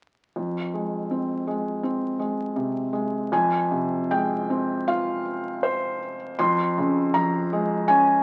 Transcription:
0.36 F2
0.74 G#3
1.11 C4
1.47 G#3
1.83 C4
2.19 G#3
2.56 C3
2.93 G#3
3.32 F2 G#5
3.71 C3
4.11 G#3 G5
4.50 C4
4.88 F4 F5
5.63 C5
6.39 F2 C6
6.78 C#3
7.14 F3 A#5
7.53 G#3
7.88 C#4 G#5

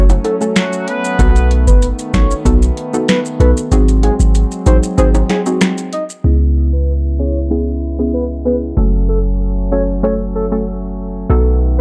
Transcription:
Already playing: F#1 F#3 A3 C#4
0.10 closed hi-hat, high timbale, maracas
0.24 A4, closed hi-hat, high timbale
0.41 A3 C#4 F#4 A4, maracas
0.56 F#3 F#4, finger snap, snare, closed hi-hat, maracas
0.73 maracas
0.87 B3 B4, closed hi-hat
1.04 maracas
1.19 B1 D#3 B3 D#4 F#4 A4, kick, closed hi-hat, maracas
1.36 closed hi-hat, maracas
1.51 closed hi-hat
1.67 G#1 B4, kick, maracas
1.82 closed hi-hat, maracas
1.99 closed hi-hat, maracas
2.14 A1 B3 D#4 F#4 A4 C#5, finger snap, kick, snare, closed hi-hat, maracas
2.31 maracas
2.45 B1 B3 D#4 F#4 A4, kick, closed hi-hat, maracas
2.62 closed hi-hat, maracas
2.77 closed hi-hat
2.93 B3 D#4 F#4 A4, maracas
3.08 B4, finger snap, snare, closed hi-hat, maracas
3.25 maracas
3.40 B1 B3 D#4 F#4 A4 B4, closed hi-hat
3.57 maracas
3.72 G#1 F#3 G#3 C4 D#4 F#4 G#4, closed hi-hat, maracas
3.88 closed hi-hat, maracas
4.03 G#4, closed hi-hat, high timbale
4.20 G#1, maracas
4.35 closed hi-hat, maracas
4.51 maracas
4.66 A1 C4 D#4 F#4 G#4 C5, closed hi-hat, maracas
4.83 maracas
4.98 G#1 C4 D#4 F#4 G#4 C5, closed hi-hat, maracas
5.15 high timbale, maracas
5.29 G#4, snare, closed hi-hat, high timbale
5.46 C4 D#4 F#4 G#4, maracas
5.61 finger snap, cross-stick, snare, closed hi-hat, maracas
5.78 closed hi-hat, maracas
5.93 D#5, closed hi-hat
6.10 maracas
6.24 C#2 C#3 G#3 B3 C#4 E4 G#4
6.73 B4
7.19 B3 C#4 E4 G#4 C#5
7.51 B3 C#4 E4 G#4
7.99 B3 C#4 E4 G#4
8.14 B4
8.45 B3 C#4 E4 G#4 B4
8.77 F#1 F#3 A3 C#4 F#4 A4
9.09 A4
9.72 A3 C#4 F#4 A4 C#5
10.03 A3 C#4 F#4 A4 C#5
10.35 A4
10.52 A3 C#4 F#4 A4
11.29 B1 D#3 A3 B3 D#4 F#4 A4

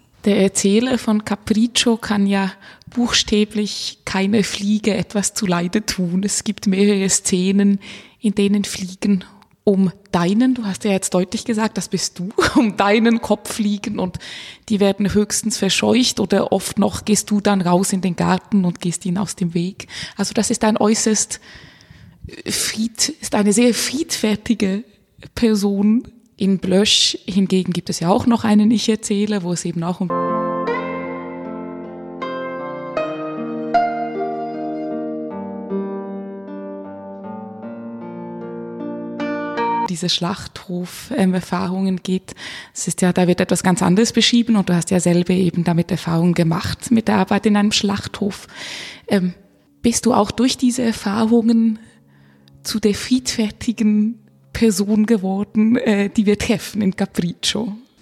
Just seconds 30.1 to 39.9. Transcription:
Already playing: F2 C3 F3 C4 A4 C5
30.29 A3
30.66 F2 C5
31.04 F3
31.45 A3
31.84 C4
32.21 C3 C5
32.59 D3
32.97 D#3 D#5
33.37 A#3
33.74 D#4 F5
34.15 G4
34.54 D#4
34.91 A#3
35.30 G2
35.70 G3
36.48 D4
36.84 G2
37.24 A2
37.62 A#2
38.01 F3
38.41 A#3
38.80 D4
39.18 A#3 D4
39.55 F3 A#3

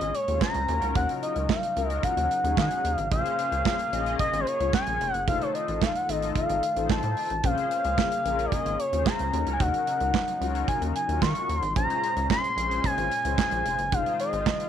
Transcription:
Already playing: A#2 G#3 C#4 F4 G#4 D#5
0.01 G#1, closed hi-hat
0.14 C#5, closed hi-hat
0.28 D#2 C4 F4 G#4 C5, closed hi-hat
0.34 C#4
0.41 A#5, kick, snare, clap
0.54 C#2, closed hi-hat
0.68 D#2 C#3 F#3 C#4 D#4 F4 F#4 A#4, closed hi-hat
0.82 C#2, closed hi-hat
0.95 D#2 F#5, kick, closed hi-hat
1.09 closed hi-hat
1.23 D#5, closed hi-hat
1.36 C#2, closed hi-hat
1.49 F5, kick, snare, clap
1.63 closed hi-hat
1.76 C#2 C#4 F4 F#4 A#4, closed hi-hat
1.90 D#5, closed hi-hat
2.03 F#5, kick, closed hi-hat
2.17 D#2, closed hi-hat
2.31 closed hi-hat
2.44 D#2 C#4 D#4 F#4 G#4, closed hi-hat
2.57 D#3 F#5, kick, snare, clap
2.71 closed hi-hat
2.84 D#2, closed hi-hat
2.95 G#1 F5, closed hi-hat
3.11 A#1 A#3 C4 F4 G#4 C5 F5, kick, closed hi-hat
3.18 C#4
3.26 closed hi-hat
3.39 closed hi-hat
3.52 C#2, closed hi-hat
3.65 kick, snare, clap
3.79 closed hi-hat
3.92 A#1 C#4 F4 G#4 D#5, closed hi-hat
4.06 closed hi-hat
4.19 D#5, kick, closed hi-hat
4.33 G#1, closed hi-hat
4.40 C5
4.47 C#5, closed hi-hat
4.60 C#2 C#4 F4 G#4 C#5, closed hi-hat
4.73 G#5, kick, snare, clap
4.87 A#1, closed hi-hat
5.01 F1, closed hi-hat
5.13 F#1 F#5, closed hi-hat
5.27 F1 D#3 A3 D#4 F4 A4 C5 F5, kick, closed hi-hat
5.42 C#5, closed hi-hat
5.55 D#5, closed hi-hat
5.68 A1, closed hi-hat
5.82 F5, kick, snare, clap
5.96 F#5, closed hi-hat
6.08 G#1 D#4 F4 A4 D#5, closed hi-hat
6.22 closed hi-hat
6.36 F5, kick, closed hi-hat
6.49 G#1, closed hi-hat
6.63 closed hi-hat
6.76 A1 D#4 F4 A4 C5, closed hi-hat
6.89 A1 A5, kick, snare, clap
7.03 A2, closed hi-hat
7.17 open hi-hat
7.30 A1, closed hi-hat
7.44 A#1 C#3 A#3 C#4 F4 G#4 C5 F5, kick, closed hi-hat
7.58 closed hi-hat
7.71 closed hi-hat
7.85 C#2, closed hi-hat
7.98 kick, snare, clap
8.12 closed hi-hat
8.25 A#1 C#4 F4 G#4 A#4, closed hi-hat
8.39 closed hi-hat
8.46 D5
8.52 D#5, kick, closed hi-hat
8.66 G#1, closed hi-hat
8.79 C#5, closed hi-hat
8.93 D#2 C#4 F4 G#4 C5, closed hi-hat
9.06 A#5, kick, snare, clap
9.19 C#2, closed hi-hat
9.33 D#2 C#3 F#3 C#4 D#4 F#4 A4, closed hi-hat
9.40 A#4
9.47 C#2, closed hi-hat
9.53 G#5
9.60 D#2 F#5, kick, closed hi-hat
9.74 closed hi-hat
9.87 closed hi-hat
10.00 C#2, closed hi-hat
10.14 kick, snare, clap
10.28 closed hi-hat
10.41 C#2 C#4 F4 F#4 A#4, closed hi-hat
10.55 closed hi-hat
10.68 G#5, kick, closed hi-hat
10.81 D#2, closed hi-hat
10.95 G#5, closed hi-hat
11.08 D#2 C#4 F4 F#4 A#4, closed hi-hat
11.22 D#3 C#6, kick, snare, clap
11.35 closed hi-hat
11.49 D#2, closed hi-hat
11.59 G#1 C6, closed hi-hat
11.76 A#1 A#2 G#3 C#4 F4 G#4 C5 A#5, kick, closed hi-hat
11.90 closed hi-hat
12.04 closed hi-hat
12.16 C#2, closed hi-hat
12.30 C6, kick, snare, clap
12.44 closed hi-hat
12.57 A#1 C#4 F4 G#4 C5, closed hi-hat
12.71 closed hi-hat
12.84 G#5, kick, closed hi-hat
12.98 G#1, closed hi-hat
13.11 closed hi-hat
13.24 C#2 C#4 F4 G#4 C5, closed hi-hat
13.38 G#5, kick, snare, clap
13.51 A#1, closed hi-hat
13.65 F1, closed hi-hat
13.79 F#1, closed hi-hat
13.92 F1 D#3 G#3 D#4 F4 G#4 C5 F5, kick, closed hi-hat
14.06 closed hi-hat
14.20 D#5, closed hi-hat
14.33 G#1, closed hi-hat
14.46 kick, snare, clap
14.60 closed hi-hat

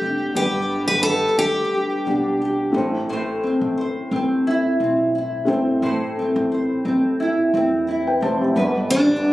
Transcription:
Already playing: G3 B3 D4 G4 B4
0.02 F1 D4
0.33 G1 G3 B3 D4 G4 B4
0.38 G3 B4
0.73 D4
0.88 G1 B4
1.03 A4 B4
1.38 D2 D4 G4
1.74 G4
2.06 B1 G3 B3 D4 G4
2.42 G4
2.71 A1 A2 A3 C4 E4
2.76 C5
3.09 A2 C5
3.44 C4
3.61 A1
3.78 C5
4.11 A1 C4
4.47 E4
4.80 B1 C4
5.15 E4
5.45 G1 A3 C4 E4 C5
5.50 C4
5.82 A1 A2 C5
6.19 C4
6.36 A1
6.52 C5
6.85 A1 C4
7.20 E4
7.54 E2 C4
7.88 E4
8.07 B4 G5
8.22 F1 C4 C5 A5
8.41 G4 E5
8.55 G1 G3 B3 D4 B4
8.90 D4
9.09 G1
9.25 B4

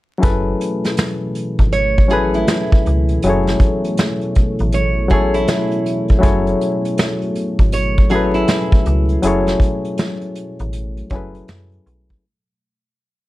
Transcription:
0.18 F#3 C#4 E4 G#4
0.23 F#1 B2 E3 A3 A4 B4, kick, closed hi-hat
0.61 closed hi-hat
0.84 snare, closed hi-hat
0.97 snare, closed hi-hat
1.35 closed hi-hat
1.59 G#1, kick, closed hi-hat
1.72 C#5, closed hi-hat
1.98 kick
2.08 F#3 C#4 E4 G#4 A4, closed hi-hat
2.13 B4
2.34 E4, closed hi-hat
2.47 snare, closed hi-hat
2.72 kick
2.86 C#2, closed hi-hat
3.09 closed hi-hat
3.22 F#1 F#3 C#4 E4, closed hi-hat
3.27 G#4 A4 C#5
3.47 snare
3.60 kick, closed hi-hat
3.84 closed hi-hat
3.97 snare, closed hi-hat
4.21 closed hi-hat
4.35 kick, closed hi-hat
4.59 A1, closed hi-hat
4.72 C#5, closed hi-hat
5.08 F#3 C#4 E4 G#4, kick, closed hi-hat
5.13 A4 C#5
5.34 E4, closed hi-hat
5.48 snare, closed hi-hat
5.71 closed hi-hat
5.86 closed hi-hat
6.08 kick, closed hi-hat
6.19 F#3 C#4 E4 G#4
6.23 F#1 A4 C#5, kick, closed hi-hat
6.47 closed hi-hat
6.61 closed hi-hat
6.85 closed hi-hat
6.98 snare, closed hi-hat
7.21 closed hi-hat
7.35 closed hi-hat
7.59 G#1, kick, closed hi-hat
7.72 C#5, closed hi-hat
7.98 kick
8.09 F#3 C#4 E4 G#4, closed hi-hat
8.14 A4 B4
8.34 E4, closed hi-hat
8.48 snare, closed hi-hat
8.72 kick
8.86 C#2, closed hi-hat
9.09 closed hi-hat
9.22 F#1 F#3 C#4 E4 G#4, closed hi-hat
9.26 A4 C#5
9.47 snare, closed hi-hat
9.60 kick, closed hi-hat
9.85 closed hi-hat
9.98 snare, closed hi-hat
10.21 closed hi-hat
10.35 closed hi-hat
10.59 A1, closed hi-hat
10.73 closed hi-hat
10.97 closed hi-hat
11.10 F#1 F#3 C#4 E4 G#4, kick, closed hi-hat
11.14 A4 B4
11.35 closed hi-hat
11.48 F#2, snare, closed hi-hat
11.72 closed hi-hat
11.86 B1, closed hi-hat
12.09 kick, closed hi-hat

